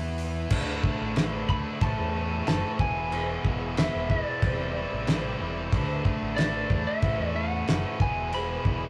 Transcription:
Already playing: E2 E3 B3 E4
0.18 open hi-hat
0.49 D2 D3 A3 D4 E4 A4 E5, kick, crash
0.84 D3 A3 D4 E4, kick
1.01 A1
1.16 D3 A3 D4 E4, snare, crash
1.49 D2 D3 A3 D4 E4 B5, kick
1.80 A1 A2 E3 A3 C#4 E4 A4 E5 A5, kick, crash
1.84 E4
1.99 E2
2.15 A2 E3 A3 C#4 E4
2.47 F#1 A2 E3 A3 C#4 E4 A5, snare, crash
2.79 E1 E2 B2 E3 G#3 B3 E4 G#4 E5 G#5, kick
3.12 E2 B2 E3 G#3 B3 E4, crash
3.44 E1 E2 B2 E3 G#3 B3 E4, kick
3.77 E2 B2 E3 G#3 B3 E4 E5, snare, crash
3.94 E1
4.09 E2 B2 E3 G#3 B3 E4 D5, kick
4.42 E1 C3 E3 G3 C4 E4 G4 D5, kick, crash
4.75 C3 E3 G3 C4 E4
4.92 A1
5.07 C3 E3 G3 C4 E4, snare, crash
5.38 E1 C3 E3 G3 C4 E4
5.72 D2 D3 A3 D4 E4 A4 E5, kick, crash
6.05 D3 A3 D4 E4, kick
6.22 A1
6.36 D3 A3 D4 E4 D5, snare, crash
6.69 E2 D3 A3 D4 E4, kick
6.87 E5
7.02 A1 A2 E3 A3 C#4 E4 A4 E5, kick, crash
7.20 E2
7.35 A2 E3 A3 C#4 E4 F#5
7.68 F#1 A2 E3 A3 C#4 E4, snare, crash
7.99 E1 E2 B2 E3 G#3 B3 E4 G#4 E5 G#5, kick
8.32 E2 B2 E3 G#3 B3 E4 B5, crash
8.64 E1 E2 B2 E3 G#3 B3 E4, kick

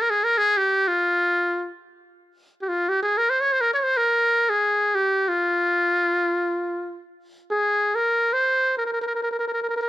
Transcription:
0.01 A#4
0.10 G#4
0.24 A#4
0.38 G#4
0.57 G4
0.88 F4
2.62 G4
2.68 F4
2.89 G4
3.03 G#4
3.18 A#4
3.30 C5
3.41 C#5
3.53 C5
3.61 A#4
3.74 C#5
3.80 C5 C#5
3.97 A#4
4.50 G#4
4.95 G4
5.29 F4
7.51 G#4
7.95 A#4
8.33 C5
8.77 A#4
8.86 A#4
8.93 A#4
9.01 A#4
9.07 A#4
9.15 A#4
9.23 A#4
9.31 A#4
9.39 A#4
9.48 A#4
9.53 A#4
9.62 A#4
9.69 A#4
9.76 A#4
9.81 A#4

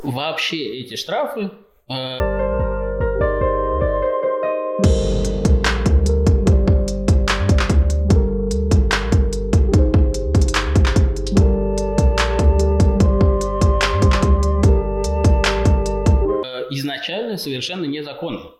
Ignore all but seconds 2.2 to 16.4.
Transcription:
Already playing: G3 G4 A#4 C5 A5
2.20 G1 D5
2.39 C5
2.49 A#1
2.59 G1 A#4
3.00 G1 A#4
3.15 D#4 G4
3.20 G1 G#4 C5 D5 D#5 C6
3.26 C5
3.41 G1 C5
3.72 D2
3.81 G1 D5
4.02 C5
4.23 C5
4.43 D#5
4.78 G3 G4
4.84 G1 A4, kick, closed hi-hat, crash, impact
4.89 A#4
5.25 closed hi-hat
5.45 A#1, kick, closed hi-hat
5.65 clap, closed hi-hat
5.86 D2, kick, closed hi-hat
6.03 G3 G4 A4, closed hi-hat
6.09 A#4
6.27 G1, kick, closed hi-hat
6.42 G3 G4
6.47 G1 C5, kick, closed hi-hat
6.52 D5
6.67 G1, kick
6.88 closed hi-hat
7.08 G1, kick, closed hi-hat
7.29 clap, closed hi-hat
7.39 G2
7.46 G1 G3 G4 C5, kick, closed hi-hat
7.51 D5
7.59 clap
7.69 D2, kick, closed hi-hat
7.90 closed hi-hat
8.05 G3 G4
8.10 G1 A4, kick, closed hi-hat
8.16 A#4
8.51 D2, closed hi-hat
8.71 G1, kick, closed hi-hat
8.92 clap, closed hi-hat
9.02 A#1
9.12 G1, kick, closed hi-hat
9.33 closed hi-hat
9.53 G1, kick, closed hi-hat
9.68 D#4 G4
9.74 G1 G#4, kick, closed hi-hat
9.79 C5
9.94 G1, kick
10.14 closed hi-hat
10.24 D2
10.35 G1, kick, closed hi-hat
10.42 closed hi-hat
10.48 closed hi-hat
10.55 clap, closed hi-hat
10.65 D2
10.76 G1, kick, closed hi-hat
10.86 clap
10.96 G1, kick, closed hi-hat
11.16 closed hi-hat
11.27 closed hi-hat
11.32 G3 G4
11.37 G1 G4 A4 D5 A5, kick, closed hi-hat
11.42 A#4
11.78 closed hi-hat
11.98 A#1, kick, closed hi-hat
12.19 clap, closed hi-hat
12.39 D2, kick, closed hi-hat
12.57 G3 G4 A4, closed hi-hat
12.62 A#4
12.80 G1, kick, closed hi-hat
12.95 G3 G4
13.00 G1 C5 D5 C6, kick, closed hi-hat
13.05 D5
13.21 G1, kick
13.41 closed hi-hat
13.61 G1, kick, closed hi-hat
13.82 clap, closed hi-hat
13.92 G2
13.99 G1 G3 G4 C5, kick, closed hi-hat
14.05 D5
14.12 clap
14.23 D2, kick, closed hi-hat
14.43 closed hi-hat
14.58 G3 G4
14.63 G1 A4 D5 A5, kick, closed hi-hat
14.69 A#4
15.04 D2, closed hi-hat
15.25 G1, kick, closed hi-hat
15.45 clap, closed hi-hat
15.55 A#1
15.65 G1, kick, closed hi-hat
15.86 closed hi-hat
16.06 G1, kick, closed hi-hat
16.21 D#4 G4
16.27 G#4 C5 D#5 C6
16.32 C5

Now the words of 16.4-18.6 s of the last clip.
изначально совершенно незаконны.